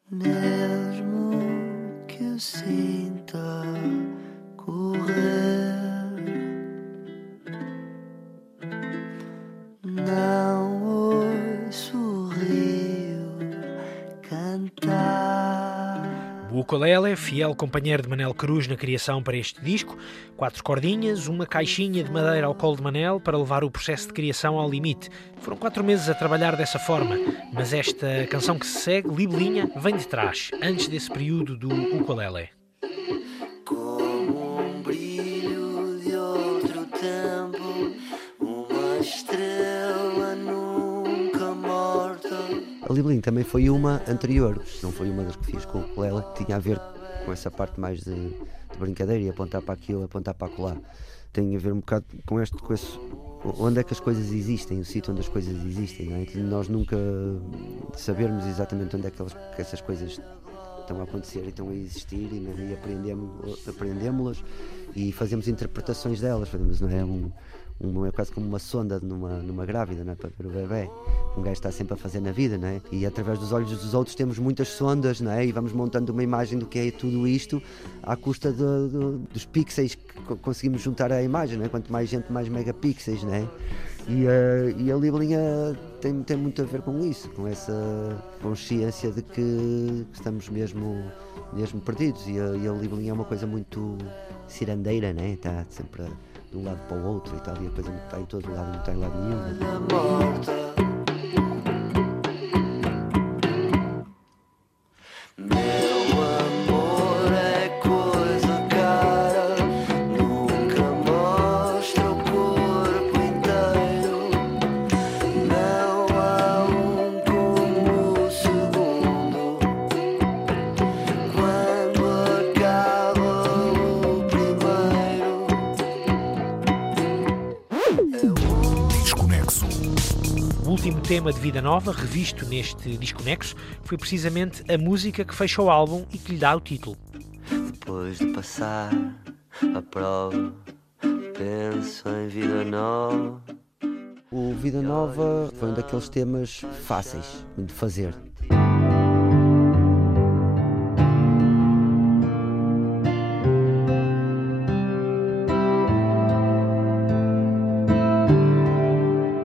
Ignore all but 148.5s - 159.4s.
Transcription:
148.50 G2 D3 B3 D4 G4
148.90 D4
149.31 D3
149.73 F#2
150.15 G2
150.57 A2
150.97 A#2 D3 A#3 D4 F4
151.39 D4
152.22 A#3
153.04 A#3 D4 F4
153.44 C3
153.87 C4
154.68 G3
155.48 G3 C4 E4
155.87 A2
156.29 C4
157.09 A3
157.88 A3 C4 E4
158.27 D3 G3 D4 G4
158.66 G4

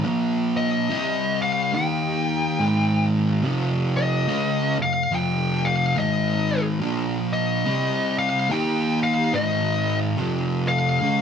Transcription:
0.04 A#2 F3 A#3
0.57 D#5
0.90 C3 G3 C4
1.42 F5
1.75 D#3 A#3 D#4 G5
2.60 G#2 D#3 G#3
3.44 F2 C3 F3
3.97 D#5
4.27 C#3 G#3 C#4
4.79 F2 C3 F5
5.11 F2 C3 F3 G5
5.65 F5
5.96 G#2 D#3 G#3 D#5
6.81 A#2 F3 A#3
7.33 D#5
7.66 C3 G3 C4
8.19 F5
8.50 D#3 A#3 D#4 G5
9.03 F5
9.33 G#2 D#3 G#3 D#5
10.17 F2 C3 F3
10.68 F5
11.01 C#3 G#3 C#4

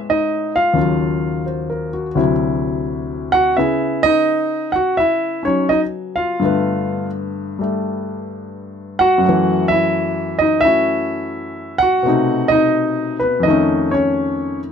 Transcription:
Already playing: A2 G#3 B3 C#4
0.10 D#4 D#5
0.56 F4 F5
0.74 D#2 C#3 F#3
0.78 F4
1.46 C5
1.70 A#4
1.93 F#4
2.15 D2 C3 F#3 E4
3.32 F#4 F#5
3.57 C#3 B3 E4 G#4 E5
4.03 D#4 D#5
4.72 F#4 F#5
4.97 E4 E5
5.43 F#3 C#4 D#4 C#5
5.47 C#4
5.69 D#4 D#5
6.16 F4 F5
6.40 G2 D3 A3
6.45 B3
7.59 G3 A3
8.99 F#4 F#5
9.18 F#2 F#3
9.25 E3 A3
9.68 E4 E5
10.39 D#4 D#5
10.61 A3 E5
10.65 C#4 E4 F#4
11.78 F#5
11.83 F#4
12.03 B2 C3 A3
12.08 D#4
12.48 D#4 D#5
13.20 B3 B4
13.40 F2 D#3 D#5
13.47 A3 C#4 D#4
13.91 C#4 C#5

